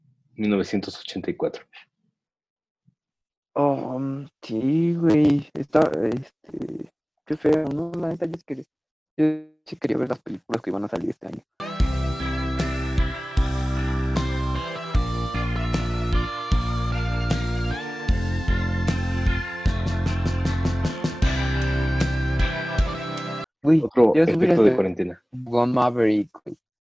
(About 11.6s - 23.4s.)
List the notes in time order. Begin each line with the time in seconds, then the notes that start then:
Already playing: E3 G3 D4 E4 G4 D5 E5 C6
11.60 E5
11.80 C2 C3 D6, kick, open hi-hat
12.20 C2 E4
12.58 D4, snare, open hi-hat
12.98 E4, kick
13.37 C2 G3, kick, open hi-hat
13.77 D4
14.16 G3 C5, snare, open hi-hat
14.55 E3 C5
14.76 E5
14.93 A#1 A#2 F4 A#4 D5, kick, open hi-hat
15.34 A#1 F4 D5
15.56 E5
15.73 D4, snare, open hi-hat
16.13 F4 D5, kick
16.51 A#1 A#3, kick, open hi-hat
16.92 D4 F5
17.30 A#3, snare, open hi-hat
17.70 D3 A5
18.08 F1 F2 A4 C5 A5, kick, open hi-hat
18.48 F1 F4, kick
18.87 C4, snare, open hi-hat
19.27 F4, kick
19.66 F1 A3, kick, snare
19.86 snare
20.06 C4, snare
20.26 snare
20.45 A3, snare
20.65 snare
20.83 F3, snare
21.04 snare
21.22 C2 C3 E3 G3 D4 E4 C5 E5 G5, kick, crash
21.30 A5
21.37 G5
21.61 ride
22.00 snare, ride
22.39 E3 G3 D4 E4 G5, kick, ride
22.43 C3
22.78 E5, kick, ride
22.88 D5
22.95 E5
23.17 ride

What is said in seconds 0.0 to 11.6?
1984. Oh, mm, sí, güey. Está, este, qué feo, ¿no? La neta, yo sí quería, yo sí quería ver las películas que iban a salir este año.